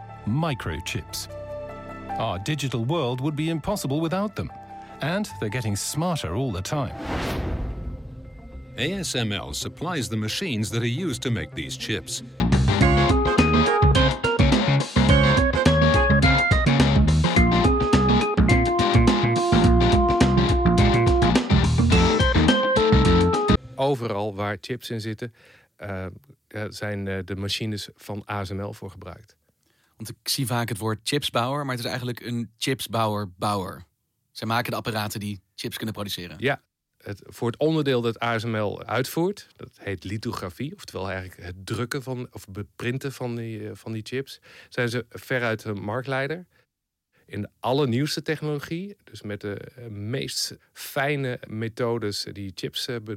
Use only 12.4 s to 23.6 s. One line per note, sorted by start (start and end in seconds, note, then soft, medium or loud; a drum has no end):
12.52 12.65 C2 medium
12.52 muted overdriven electric guitar stroke soft
12.52 mid tom medium
12.52 open hi-hat medium
12.68 12.78 G#3 medium
12.68 12.78 D4 medium
12.68 12.77 G4 medium
12.68 floor tom medium
12.81 13.02 C#2 loud
12.81 13.04 G#3 loud
12.81 12.92 C#4 medium
12.81 13.04 F4 loud
12.81 13.11 F4 medium
12.81 13.04 C#5 loud
12.81 muted overdriven electric guitar stroke soft
12.81 kick loud
12.81 closed hi-hat medium
12.97 13.08 F4 medium
12.97 13.09 G#4 medium
12.97 13.08 C5 medium
12.97 muted clean electric guitar stroke soft
12.97 snare soft
13.09 13.21 C4 medium
13.09 13.36 G#4 medium
13.09 muted overdriven electric guitar stroke soft
13.09 kick medium
13.09 closed hi-hat medium
13.25 13.33 G#3 medium
13.25 13.33 F4 medium
13.25 13.33 C5 medium
13.25 muted slap bass stroke medium
13.25 muted overdriven electric guitar stroke soft
13.25 snare soft
13.38 13.60 D#2 medium
13.38 13.91 G#4 loud
13.38 muted overdriven electric guitar stroke soft
13.38 snare loud
13.38 closed hi-hat medium
13.54 13.63 A#3 medium
13.54 13.65 F4 medium
13.54 13.66 G#4 medium
13.54 13.67 C#5 medium
13.66 13.76 A#3 medium
13.66 13.76 G4 medium
13.66 13.76 A#4 medium
13.66 muted clean electric guitar stroke soft
13.66 muted overdriven electric guitar stroke soft
13.66 closed hi-hat medium
13.82 13.92 C#2 medium
13.82 13.91 G#3 medium
13.82 muted overdriven electric guitar stroke soft
13.82 kick medium
13.95 14.07 C#3 medium
13.95 14.06 C4 medium
13.95 14.09 F4 medium
13.95 14.10 G#4 medium
13.95 14.08 C5 loud
13.95 14.10 C5 medium
13.95 kick medium
13.95 closed hi-hat loud
14.11 muted clean electric guitar stroke soft
14.11 closed hi-hat medium
14.24 14.37 A#4 medium
14.24 muted overdriven electric guitar stroke soft
14.24 muted slap bass stroke soft
14.24 snare soft
14.24 closed hi-hat medium
14.39 14.49 C#3 loud
14.39 14.48 A#3 medium
14.39 14.49 F4 soft
14.39 14.49 G#4 medium
14.39 14.48 C#5 medium
14.39 kick loud
14.39 closed hi-hat soft
14.52 14.63 G#3 medium
14.52 14.73 F4 medium
14.52 14.73 G#4 loud
14.52 14.73 C#5 loud
14.52 snare loud
14.52 closed hi-hat medium
14.68 14.77 C#3 medium
14.80 muted clean electric guitar stroke soft
14.80 muted overdriven electric guitar stroke soft
14.80 open hi-hat medium
14.96 15.06 C2 medium
14.96 15.05 A#3 medium
14.96 15.06 F4 medium
14.96 15.06 G#4 medium
14.96 15.05 C5 medium
15.09 15.30 C#2 medium
15.09 15.31 G#3 loud
15.09 15.20 C#4 medium
15.09 15.32 F4 loud
15.09 15.38 C5 medium
15.09 15.32 C#5 loud
15.09 muted overdriven electric guitar stroke soft
15.09 kick loud
15.09 closed hi-hat medium
15.24 15.36 F4 medium
15.24 15.36 G#4 medium
15.24 15.35 C5 medium
15.24 muted clean electric guitar stroke soft
15.24 snare soft
15.37 15.48 C4 medium
15.37 15.50 C#5 medium
15.37 muted overdriven electric guitar stroke soft
15.37 kick medium
15.37 closed hi-hat medium
15.53 15.61 G#3 medium
15.53 15.61 F4 medium
15.53 15.61 C5 medium
15.53 muted overdriven electric guitar stroke soft
15.53 muted slap bass stroke soft
15.53 snare soft
15.65 15.87 D#2 loud
15.65 16.19 C#5 medium
15.65 muted overdriven electric guitar stroke soft
15.65 snare loud
15.65 closed hi-hat medium
15.82 15.91 A#3 medium
15.82 15.94 F4 medium
15.82 15.93 G#4 medium
15.82 15.93 C#5 medium
15.94 16.04 F3 medium
15.94 16.04 C#4 medium
15.94 16.04 G#4 medium
15.94 muted clean electric guitar stroke soft
15.94 muted overdriven electric guitar stroke soft
15.94 kick medium
15.94 closed hi-hat medium
16.09 16.19 C#2 medium
16.09 16.19 G#3 medium
16.09 muted overdriven electric guitar stroke soft
16.22 16.35 C#3 medium
16.22 16.34 C4 medium
16.22 16.37 F4 medium
16.22 16.37 G#4 medium
16.22 16.38 C5 medium
16.22 16.52 F5 loud
16.22 kick medium
16.22 closed hi-hat medium
16.38 closed hi-hat medium
16.51 16.65 D#5 medium
16.51 muted slap bass stroke soft
16.51 muted clean electric guitar stroke soft
16.51 muted overdriven electric guitar stroke soft
16.51 kick loud
16.51 snare soft
16.51 closed hi-hat medium
16.66 16.76 C#3 loud
16.66 16.76 A#3 medium
16.66 16.77 F4 medium
16.66 16.77 G#4 medium
16.66 16.76 C#5 medium
16.66 closed hi-hat medium
16.79 17.01 C#2 medium
16.79 16.94 F4 medium
16.79 16.94 G#4 medium
16.79 16.95 C#5 medium
16.79 snare loud
16.79 closed hi-hat medium
16.96 17.05 G#3 medium
16.96 kick medium
17.07 17.20 D#2 medium
17.07 muted overdriven electric guitar stroke soft
17.07 muted clean electric guitar stroke soft
17.07 open hi-hat medium
17.24 17.33 F3 medium
17.24 17.34 F4 medium
17.24 17.33 G#4 medium
17.24 17.33 C5 medium
17.36 17.58 A#1 loud
17.36 17.48 A#3 medium
17.36 17.66 F4 loud
17.36 muted overdriven electric guitar stroke medium
17.36 kick loud
17.36 closed hi-hat medium
17.52 17.64 G#3 medium
17.52 17.63 D4 medium
17.52 17.63 G4 medium
17.52 muted clean electric guitar stroke medium
17.52 snare soft
17.64 17.76 C4 medium
17.64 18.20 G#4 loud
17.64 muted overdriven electric guitar stroke medium
17.64 kick medium
17.64 closed hi-hat medium
17.80 muted overdriven electric guitar stroke soft
17.80 muted slap bass stroke medium
17.80 snare soft
17.93 18.15 C2 loud
17.93 muted overdriven electric guitar stroke soft
17.93 snare loud
17.93 closed hi-hat medium
18.09 18.21 G#3 medium
18.09 18.18 A#3 medium
18.09 18.21 D4 medium
18.09 18.20 G#4 medium
18.21 18.34 G#4 medium
18.21 muted overdriven electric guitar stroke soft
18.21 muted clean electric guitar stroke soft
18.21 closed hi-hat medium
18.37 18.47 A#1 medium
18.37 18.47 G#3 medium
18.37 muted overdriven electric guitar stroke soft
18.37 kick loud
18.48 18.62 A#2 loud
18.48 18.62 C4 medium
18.48 21.30 F4 medium
18.48 muted overdriven electric guitar stroke soft
18.48 kick medium
18.48 closed hi-hat loud
18.65 muted overdriven electric guitar stroke soft
18.65 muted clean electric guitar stroke soft
18.65 closed hi-hat medium
18.79 18.93 G#3 medium
18.79 18.94 D4 medium
18.79 18.94 G4 medium
18.79 muted slap bass stroke medium
18.79 snare soft
18.79 closed hi-hat medium
18.94 19.04 A#2 medium
18.94 19.04 A#3 medium
18.94 muted overdriven electric guitar stroke soft
18.94 kick loud
18.94 closed hi-hat medium
19.07 19.19 G#3 medium
19.07 19.22 G#3 medium
19.07 19.22 D4 medium
19.07 19.22 G#4 loud
19.07 snare loud
19.07 closed hi-hat loud
19.23 19.33 A#2 loud
19.36 muted clean electric guitar stroke soft
19.36 muted overdriven electric guitar stroke soft
19.36 open hi-hat medium
19.52 19.64 A1 medium
19.52 19.61 G#3 medium
19.52 19.61 A#3 medium
19.52 19.61 D4 medium
19.52 19.61 G4 medium
19.64 19.86 A#1 loud
19.64 19.76 A#3 medium
19.64 muted overdriven electric guitar stroke soft
19.64 kick loud
19.64 closed hi-hat medium
19.80 19.92 G#3 medium
19.80 19.92 D4 medium
19.80 19.92 G4 medium
19.80 muted clean electric guitar stroke soft
19.80 snare soft
19.92 20.04 G#3 medium
19.92 muted overdriven electric guitar stroke soft
19.92 kick medium
19.92 closed hi-hat medium
20.09 muted slap bass stroke soft
20.09 muted overdriven electric guitar stroke medium
20.09 snare soft
20.20 20.42 C2 medium
20.20 muted overdriven electric guitar stroke soft
20.20 snare loud
20.20 closed hi-hat medium
20.37 20.46 F3 medium
20.37 20.50 G#3 medium
20.37 20.50 D4 medium
20.37 20.52 G#4 medium
20.49 muted clean electric guitar stroke soft
20.49 muted overdriven electric guitar stroke soft
20.49 kick medium
20.49 closed hi-hat medium
20.65 20.75 A#1 medium
20.65 20.74 F3 medium
20.65 muted overdriven electric guitar stroke soft
20.78 20.90 A#2 loud
20.78 20.92 G#3 medium
20.78 20.89 G#3 medium
20.78 20.93 D4 medium
20.78 20.93 G4 medium
20.78 kick medium
20.78 closed hi-hat loud
20.94 21.03 A#2 loud
20.94 closed hi-hat medium
21.07 muted clean electric guitar stroke soft
21.07 muted overdriven electric guitar stroke medium
21.07 kick medium
21.07 snare soft
21.07 closed hi-hat medium
21.22 21.31 A#1 medium
21.22 21.31 F3 medium
21.22 21.32 G#3 medium
21.22 21.31 D4 medium
21.22 21.31 G#4 medium
21.22 closed hi-hat medium
21.34 muted overdriven electric guitar stroke soft
21.34 snare loud
21.34 closed hi-hat medium
21.50 21.60 F1 medium
21.50 21.59 G#3 medium
21.50 21.62 G#3 medium
21.50 21.62 D4 medium
21.50 21.61 G4 medium
21.50 kick medium
21.63 21.75 D#1 medium
21.63 muted overdriven electric guitar stroke soft
21.63 muted clean electric guitar stroke soft
21.63 open hi-hat medium
21.78 21.88 E1 medium
21.78 21.88 A#3 medium
21.78 muted overdriven electric guitar stroke soft
21.90 22.04 F2 medium
21.90 22.03 F3 medium
21.90 22.12 A3 medium
21.90 22.12 D#4 loud
21.90 22.12 G4 loud
21.90 22.18 A4 medium
21.90 kick loud
21.90 closed hi-hat medium
21.90 crash loud
22.09 snare soft
22.19 22.32 C5 medium
22.19 muted overdriven electric guitar stroke soft
22.19 muted clean electric guitar stroke soft
22.19 kick medium
22.19 closed hi-hat medium
22.35 22.45 D#2 loud
22.35 22.45 A3 medium
22.35 22.44 D#4 medium
22.35 22.44 A4 medium
22.35 snare soft
22.47 22.59 G#3 medium
22.47 22.78 C5 loud
22.47 muted overdriven electric guitar stroke soft
22.47 snare loud
22.47 closed hi-hat loud
22.63 muted overdriven electric guitar stroke soft
22.76 22.87 A3 medium
22.76 22.88 D#4 medium
22.76 23.35 A4 medium
22.76 22.88 A4 medium
22.76 muted clean electric guitar stroke soft
22.76 muted slap bass stroke soft
22.76 closed hi-hat medium
22.92 23.02 C2 medium
22.92 23.01 A3 medium
22.92 23.02 A3 soft
22.92 23.02 D#4 medium
22.92 23.01 A4 medium
22.92 kick medium
23.05 23.27 F2 loud
23.05 23.16 F3 medium
23.05 23.19 A3 medium
23.05 23.19 D#4 medium
23.05 23.20 A4 medium
23.05 kick medium
23.05 closed hi-hat medium
23.21 muted clean electric guitar stroke soft
23.21 closed hi-hat medium
23.33 23.56 G#4 medium
23.33 muted overdriven electric guitar stroke soft
23.33 snare soft
23.33 closed hi-hat medium
23.48 23.56 F2 medium
23.48 23.56 G#3 medium
23.48 23.56 A3 medium
23.48 23.56 D#4 medium
23.48 23.56 A4 medium
23.48 kick loud
23.48 closed hi-hat medium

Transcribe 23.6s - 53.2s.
Overal waar chips in zitten, eh, eh, zijn eh, de machines van ASML voor gebruikt. Want ik zie vaak het woord chipsbouwer, maar het is eigenlijk een chipsbouwer-bouwer. Zij maken de apparaten die chips kunnen produceren. Ja, het, voor het onderdeel dat ASML uitvoert, dat heet lithografie, oftewel eigenlijk het drukken van of beprinten van die, eh, van die chips, zijn ze veruit een marktleider. In de allernieuwste technologie, dus met de eh, meest fijne methodes die chips eh, be-